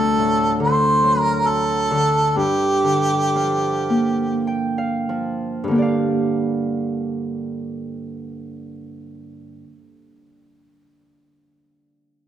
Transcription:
Already playing: D2 A3 A4
0.19 A2
0.60 D3 C5
1.03 F#3
1.20 A#4
1.46 A4
1.91 D3
2.36 G2 G4
2.84 D3
3.36 F3
3.90 A#3
4.47 G5
4.78 F5
5.09 F3
5.64 G2
5.68 D3 A#3
5.75 G4 D5
5.82 F5

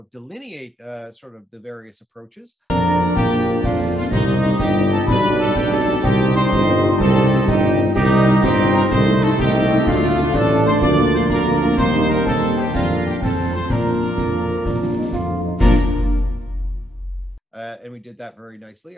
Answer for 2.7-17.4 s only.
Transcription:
Already playing: F3 D4 F4 A#4 D5 A#5
2.70 F2
2.84 A#3 D4 F4
2.99 A#3 D4 F4
3.15 A#1 A#3 G4 G5, concert bass drum, snare
3.32 A#3 D4 F4
3.48 A#3 D4 F4
3.64 F2 D4 F4 F5, concert bass drum, snare
3.80 A#3 D4 F4
3.95 A#3 D4 F4 F5
4.10 C2 G3 C4 D#4 G4 D#5, concert bass drum, snare, crash
4.28 G3 C4 D#4, snare
4.43 G3 C4 D#4, snare
4.59 G1 D#4 G4 G5, concert bass drum, snare
4.76 G3 C4 D#4
4.91 G3 C4 D#4 A4 A5
5.06 B1 D4 B4 D5 B5, concert bass drum, snare
5.23 G3 D4
5.38 G3 D4 A4 A5
5.55 B1 G4 G5, concert bass drum, snare
5.70 G3 D4 A4 A5
5.87 G3 D4
6.02 C2 G3 C4 D#4 G4 D#5 G5, concert bass drum, snare, crash
6.19 G3 C4 D#4, snare
6.34 G3 C4 D#4 C5 C6, snare
6.50 G1 D#4, concert bass drum, snare
6.67 G3 C4 D#4
6.83 G3 C4 D#4
6.99 C2 C4 A4 A5, concert bass drum, snare
7.15 G3 C4 D#4
7.32 G3 C4 D#4
7.47 G1 D#4 G4 G5, concert bass drum, snare
7.63 G3 C4 D#4
7.79 G3 C4 D#4
7.95 C2 G3 D#4 G4 D#5, concert bass drum, snare, crash
8.11 G3 C4 D#4, snare
8.26 G3 C4 D#4, snare
8.42 G1 C4 G4 G5, concert bass drum, snare
8.58 G3 C4 D#4
8.74 G3 C4 D#4 A#4 A#5
8.90 C2 A3 A4 C5 C6, concert bass drum, snare
9.07 A3 D#4
9.22 A3 D#4 A4 A5
9.38 C2 D#4 G4 G5, concert bass drum, snare
9.55 A3 D#4
9.71 A3 D#4
9.85 D2 D4 F4 D5 F5, concert bass drum, snare, crash
10.03 A3 D4 F4, snare
10.18 A3 D4 F4, snare
10.34 A1 D4 A4 A5, concert bass drum, snare
10.50 A3 D4 F4
10.66 A3 D4 F4 C5 C6
10.80 D2 F3 A#3 F4 D5 D6, concert bass drum, snare
10.97 A#3 D4 F4
11.14 A#3 D4 F4 C5 C6
11.30 D2 A#4 A#5, concert bass drum, snare
11.45 A#3 D4 F4
11.62 A#3 D4 F4
11.76 D#2 G3 D#4 C5 C6, concert bass drum, snare, crash
11.94 G3 C4 D#4, snare
12.09 G3 C4 D#4 A#4 A#5, snare
12.24 D#2 C4 A4 A5, concert bass drum, snare
12.42 G3 C4 D#4
12.57 G3 C4 D#4 G4 G5
12.73 F2 A#3 D4 F4 A#4 F5, concert bass drum, snare
12.90 F3 A#3 D4
13.06 F3 A#3 D4 G4 G5
13.21 F2 F3 C4 F4 A4 C5 A5, concert bass drum, snare
13.38 F3 C4 F4
13.54 F3 C4 F4 C5 C6
13.68 A#2 F3 D4 F4 A#4 D5 A#5, concert bass drum, snare, crash
13.86 F3 D4 F4, snare
14.02 F3 D4 F4, snare
14.17 F2 A#3, concert bass drum, snare
14.34 F3 D4 F4
14.50 F3 D4 F4
14.65 A#2 D4, concert bass drum, snare
14.81 F3 D4 F4
14.96 F3 D4 D#4 F4
15.13 F2 F4, concert bass drum, snare
15.28 F3 D4 F4
15.45 F3 D4 D#4 F4
15.60 A#2 F3 D4 F4 A#4 D5 A#5, concert bass drum, snare, crash

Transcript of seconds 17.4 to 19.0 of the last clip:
uh, and we did that very nicely.